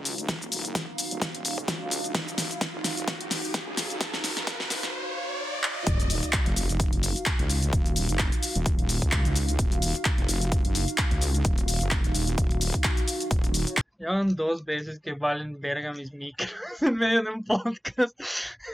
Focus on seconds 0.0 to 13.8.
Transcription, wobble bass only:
0.00 0.27 C#2 loud
0.29 0.63 D#1 medium
0.65 0.86 F#1 loud
1.11 1.56 D#1 medium
1.58 1.79 C#2 medium
1.81 2.13 C#2 loud
2.15 2.49 D#1 loud
2.74 3.18 F1 medium
3.21 3.42 F#1 loud
3.67 3.99 C#2 loud
4.01 4.35 D#1 medium
4.37 4.58 F#1 loud
4.60 4.81 F#1 loud
4.83 4.94 D#1 loud
5.87 6.21 D#1 loud
6.46 6.91 F1 loud
6.93 7.14 F#1 medium
7.39 7.71 C#2 loud
7.73 8.07 D#1 loud
8.09 8.30 F#1 loud
8.55 9.00 D#1 medium
9.02 9.23 C#2 loud
9.25 9.57 C#2 loud
9.59 9.93 D#1 loud
10.18 10.63 F1 medium
10.65 10.86 F#1 loud
11.11 11.43 C#2 loud
11.45 11.79 D#1 loud
11.81 12.02 F#1 loud
12.04 12.13 D#1 loud
12.15 12.36 D#1 loud
12.38 12.72 D#1 loud
13.31 13.65 D#1 loud

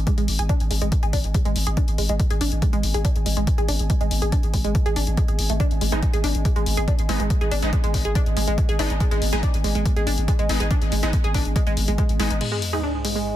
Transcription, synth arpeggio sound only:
0.07 0.09 G#3 medium
0.18 0.24 G#3 loud
0.39 0.43 G#4 loud
0.49 0.53 D4 loud
0.71 0.73 G#3 medium
0.82 0.87 G#3 loud
1.03 1.07 G#4 loud
1.13 1.17 D4 loud
1.34 1.37 G#3 medium
1.45 1.51 G#3 loud
1.67 1.71 G#4 loud
1.77 1.81 D4 loud
1.98 2.01 G#3 medium
2.09 2.15 G#3 loud
2.31 2.34 G#4 loud
2.41 2.45 D4 loud
2.62 2.65 G#3 medium
2.73 2.79 G#3 loud
2.94 2.98 G#4 loud
3.05 3.09 D4 medium
3.26 3.28 G#3 medium
3.37 3.43 G#3 loud
3.58 3.62 G#4 loud
3.69 3.73 D4 loud
3.90 3.92 G#3 medium
4.01 4.07 G#3 loud
4.22 4.26 G#4 loud
4.32 4.36 D4 loud
4.54 4.56 G#3 medium
4.65 4.70 G#3 loud
4.86 4.90 G#4 loud
4.96 5.00 D4 loud
5.17 5.22 G#3 medium
5.28 5.34 G#4 medium
5.50 5.52 A3 medium
5.60 5.64 D4 loud
5.81 5.84 G#3 medium
5.92 5.98 G#3 loud
6.13 6.17 G#4 loud
6.24 6.28 D4 loud
6.45 6.48 G#3 medium
6.56 6.62 G#3 loud
6.77 6.81 G#4 loud
6.88 6.92 D4 loud
7.09 7.11 G#3 medium
7.20 7.26 G#3 loud
7.41 7.45 G#4 loud
7.51 7.56 D4 loud
7.73 7.75 G#3 medium
7.84 7.90 G#3 loud
8.05 8.09 G#4 loud
8.15 8.19 D4 loud
8.37 8.39 G#3 medium
8.48 8.53 G#3 loud
8.69 8.73 G#4 loud
8.79 8.83 D4 loud
9.00 9.03 G#3 medium
9.11 9.17 G#3 loud
9.33 9.37 G#4 loud
9.43 9.47 D4 loud
9.64 9.67 G#3 medium
9.75 9.81 G#3 loud
9.96 10.00 G#4 loud
10.07 10.11 D4 medium
10.28 10.31 G#3 medium
10.39 10.45 G#3 loud
10.60 10.64 G#4 loud
10.71 10.75 D4 loud
10.92 10.94 G#3 medium
11.03 11.09 G#3 loud
11.24 11.28 G#4 loud
11.34 11.39 D4 loud
11.56 11.58 G#3 medium
11.67 11.73 G#3 loud
11.88 11.90 G#3 medium
11.98 12.02 G#3 medium
12.20 12.24 G#3 loud
12.30 12.34 G#3 medium
12.41 12.43 G#3 medium
12.52 12.58 G#3 loud
12.73 12.77 G#4 loud
12.83 12.88 D4 loud
13.05 13.07 G#3 medium
13.16 13.21 G#3 loud

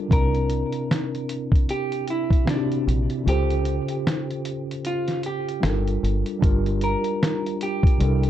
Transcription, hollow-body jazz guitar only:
0.13 1.66 A#4 loud
1.70 2.05 G4 medium
2.10 2.45 E4 medium
2.50 2.84 D4 medium
3.29 4.81 G4 loud
4.87 5.21 F4 medium
5.26 5.84 G4 medium
6.84 7.58 A#4 medium
7.63 8.29 G4 medium

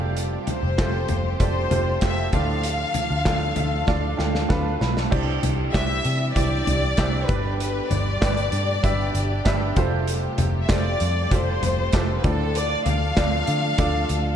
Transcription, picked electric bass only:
0.00 0.36 F1 medium
0.63 0.76 F1 medium
0.79 1.04 F1 medium
1.10 1.35 F1 loud
1.40 1.66 F1 medium
1.71 1.97 F1 medium
2.02 2.28 F1 medium
2.33 2.84 D2 medium
3.11 3.23 D2 medium
3.26 3.51 D2 medium
3.57 3.82 D2 loud
3.88 4.13 D2 medium
4.19 4.45 D2 medium
4.50 4.76 D2 medium
4.81 5.06 B1 medium
5.12 5.38 C2 medium
5.43 5.68 C2 medium
5.74 6.00 C2 medium
6.05 6.31 C3 loud
6.36 6.61 C2 medium
6.67 6.92 C2 medium
6.98 7.23 C2 medium
7.29 7.80 G1 medium
7.91 8.16 G1 medium
8.22 8.47 G1 medium
8.52 8.78 G2 loud
8.84 9.09 G1 medium
9.15 9.40 G1 medium
9.46 9.71 G1 medium
9.77 10.27 F1 medium
10.39 10.64 F1 medium
10.70 10.95 F1 medium
11.01 11.26 F2 medium
11.32 11.57 F1 loud
11.63 11.88 F1 medium
11.94 12.19 F1 medium
12.25 12.75 D2 medium
12.86 13.11 D2 medium
13.17 13.42 D2 medium
13.48 13.73 D3 loud
13.79 14.04 D2 loud
14.10 14.35 D2 medium

